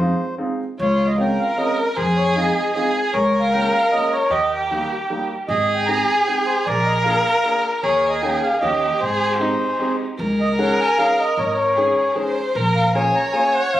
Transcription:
Already playing: F2 C5
0.00 G#3 C4 D#4 F4
0.38 G#3 C4 D#4 F4
0.79 C#2 F4 C#5
1.07 D#5
1.17 G#3 C4 C#4 F4 A#4 G5
1.39 F5
1.51 F5
1.58 G#3 C4 C#4 F4 D#5
1.77 A#4
1.96 F2 G#4 C5
2.16 C#5
2.35 G#3 C4 D#4 F4 D#5
2.74 G#3 C4 D#4 F4 G#4
3.13 C#2 A#4 C#5
3.40 F5
3.52 G#3 A#3 C#4 F4 G5
3.73 F5
3.92 G#3 A#3 C#4 F4 D#5
4.12 C#5
4.30 D#2 G4 D#5
4.52 G5
4.70 G3 A#3 D#4 G4 G5
5.10 G3 A#3 D#4 G4
5.48 G#1 G#4 D#5
5.74 G5
5.86 G#3 C4 D#4 G4 A#5
6.07 G#5
6.26 G#3 C4 D#4 G4 G5
6.46 C5
6.66 A#1 A#4 D5
6.85 D#5
7.04 A#3 D4 F4 G#4 F5
7.45 A#3 D4 F4 G#4
7.83 D#2 G#4 C#5
8.09 D#5
8.22 A#3 C#4 D#4 G#4 G5
8.43 F5
8.60 D#2 A#3 C#4 D#4 G4 D#5
9.00 G#1 G#4 C5
9.40 G#3 C4 D#4 G4
9.79 G#3 C4 D#4 G4
10.18 C#2 A#4
10.41 D#5
10.59 G#3 C#4 D#4 G#4 F#5
10.80 G#5
10.98 G#3 C#4 D#4 G#4 F5
11.19 D#5
11.37 G#1 C#5
11.46 D#5
11.54 C#5
11.76 G#3 C#4 D#4 G#4
12.15 G#3 C#4 D#4 G#4 C5
12.55 A#1 A#4
12.75 F5
12.95 A#3 C#4 F4 G#4 C#5 G#5
13.15 A#5
13.32 A#3 C#4 F4 G#4 G#5
13.54 F#5
13.73 F2 F5

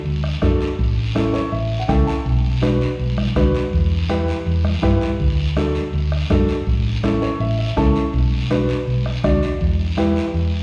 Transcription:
0.05 D2, long guiro
0.24 bombo rim
0.41 F#2 D4 F#4 A4, bombo low, bombo rim, high conga, short guiro
0.61 short guiro
0.79 A1, bombo low, long guiro
1.15 C#4 E4 A4, bombo rim, high conga, short guiro
1.34 C#5, short guiro
1.52 A1 E5, long guiro
1.79 F#5
1.88 C#2 C#4 E4 A4 G5, bombo low, bombo rim, high conga, short guiro
2.07 A5, short guiro
2.26 B1, bombo low, long guiro
2.62 D4 F#4 B4, bombo rim, high conga, short guiro
2.81 short guiro
2.99 B1, long guiro
3.18 bombo rim, high conga
3.36 D2 D4 F#4 B4, bombo low, bombo rim, high conga, short guiro
3.55 short guiro
3.73 E2, bombo low, long guiro
4.09 E4 G4 B4, bombo rim, high conga, short guiro
4.28 short guiro
4.46 E2, long guiro
4.64 bombo rim, high conga
4.82 G2 E4 G4 B4, bombo low, bombo rim, high conga, short guiro
5.01 short guiro
5.20 D2, bombo low, long guiro
5.56 D4 F#4 A4, bombo rim, high conga, short guiro
5.75 short guiro
5.93 D2, long guiro
6.12 bombo rim
6.30 F#2 D4 F#4 A4, bombo low, bombo rim, high conga, short guiro
6.48 short guiro
6.67 A1, bombo low, long guiro
7.03 C#4 E4 A4, bombo rim, high conga, short guiro
7.22 C#5, short guiro
7.40 A1 E5, long guiro
7.59 E5
7.77 C#2 C#4 E4 A4 A5, bombo low, bombo rim, high conga, short guiro
7.96 short guiro
8.13 B1, bombo low, long guiro
8.50 D4 F#4 B4, bombo rim, high conga, short guiro
8.69 short guiro
8.87 B1, long guiro
9.06 bombo rim
9.23 D2 D4 F#4 D5, bombo low, bombo rim, high conga, short guiro
9.43 short guiro
9.61 E2, bombo low, long guiro
9.97 E4 G4 B4, bombo rim, high conga, short guiro
10.16 short guiro
10.34 E2, long guiro

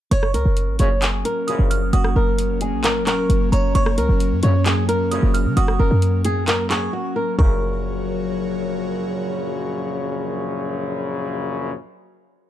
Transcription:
0.11 F#1 F#3 A#3 C#4 C#5 C#6, closed hi-hat
0.23 cross-stick
0.34 C#2 A#4, closed hi-hat
0.45 F#1
0.57 closed hi-hat
0.68 G#1
0.79 F#1 A#1 F#2 C#3 C#5, closed hi-hat
1.02 G#4, clap, closed hi-hat
1.25 A#4, closed hi-hat
1.48 A#1 F#2 C#3 D#6, closed hi-hat
1.59 F#1
1.71 F6, closed hi-hat
1.93 F#1 F#4 D#6, closed hi-hat
2.05 cross-stick
2.16 F#1 A#4
2.39 closed hi-hat
2.61 G#4, closed hi-hat
2.73 A#1
2.84 A#4, clap, closed hi-hat
3.01 F#1
3.07 A#4 C#6, clap, closed hi-hat
3.30 F#1, closed hi-hat
3.52 F#1 C#5 A#5, closed hi-hat
3.75 F#1 C#5 C#6, closed hi-hat
3.86 cross-stick
3.98 C#2 A#4, closed hi-hat
4.09 F#1
4.20 closed hi-hat
4.32 F#2
4.43 A#1 F#2 C#3 C#5, closed hi-hat
4.66 G#4, clap, closed hi-hat
4.89 A#4, closed hi-hat
5.11 A#1 F#2 C#3 D#6, closed hi-hat
5.23 F#1
5.34 F6, closed hi-hat
5.45 C#3
5.57 F#1 F#4 D#6, closed hi-hat
5.68 cross-stick
5.79 F#1 A#4
5.91 F#2
6.02 closed hi-hat
6.25 G#4, closed hi-hat
6.48 A#4, clap, closed hi-hat
6.70 G#4 C#6, clap, closed hi-hat
6.93 F#4
7.16 A#4
7.39 F#1 A#1 F#2 C#3 F#3 F#4 A#4 C#5 C#6, kick

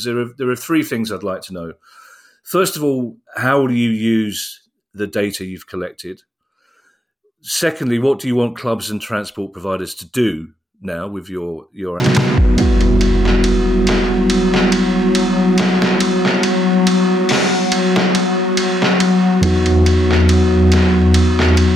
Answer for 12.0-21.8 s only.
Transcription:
Already playing: F#3 B3 D#4 F#4 B4
12.04 snare, ride
12.15 snare, ride
12.37 kick
12.56 F#3 G3 B3 E4 F#4, ride, impact
12.61 F#4
12.81 ride
13.01 ride
13.25 snare
13.44 ride
13.87 snare, ride
14.30 ride
14.54 snare
14.72 ride
15.15 ride
15.58 snare, ride
15.82 snare
16.00 ride
16.25 snare
16.43 ride
16.87 ride
17.29 snare, open hi-hat
17.72 ride
17.96 snare
18.15 ride
18.57 ride
18.82 snare
19.00 ride
19.41 E2 F#3 B3 D#4, ride
19.46 F#4
19.66 ride
19.86 ride
20.11 snare
20.29 ride
20.72 snare, ride
21.14 ride
21.39 snare
21.57 ride

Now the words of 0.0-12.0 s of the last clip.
there are there are three things I'd like to know. First of all, how do you use the data you've collected? Secondly, what do you want clubs and transport providers to do now with your your